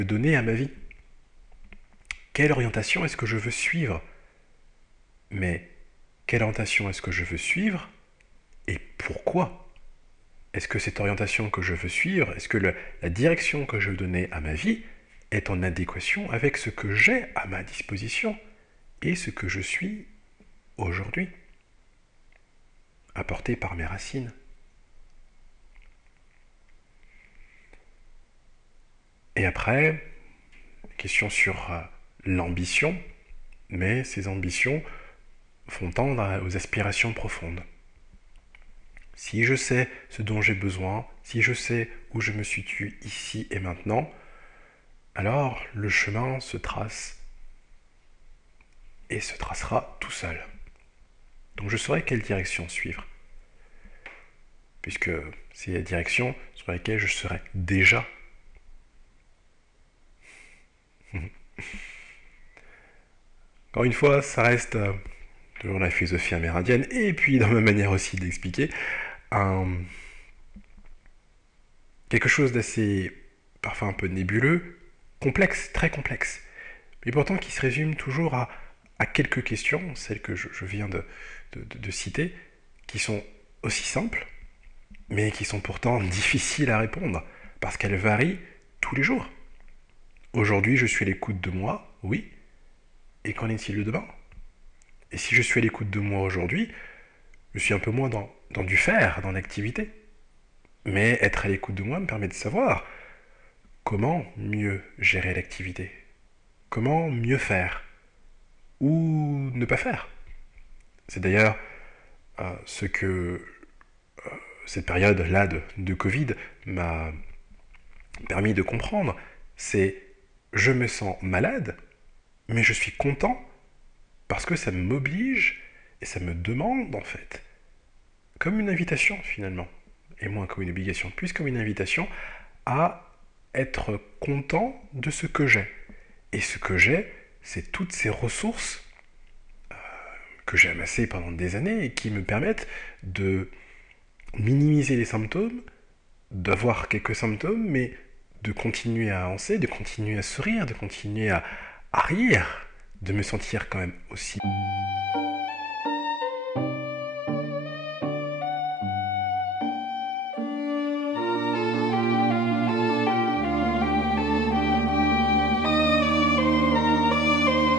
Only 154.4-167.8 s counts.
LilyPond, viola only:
\new Staff \with { instrumentName = "Viola" } { \time 3/4 \key g \minor \tempo 4 = 81 r4 d'8. r16 d'8. r16 | ees'8. r16 bes8. r16 c'8. r16 | r4 bes8. r16 bes8. r16 | \key bes \major f'16 d'16 f'16 d'16 f'16 d'16 f'16 d'16 f'16 d'16 f'16 d'16 |
d'16 bes16 d'16 bes16 d'16 bes16 d'16 bes16 d'16 bes16 d'16 bes16 | ees'16 d'16 ees'16 d'16 ees'16 d'16 ees'16 d'16 ees'16 d'16 ees'16 d'16 | }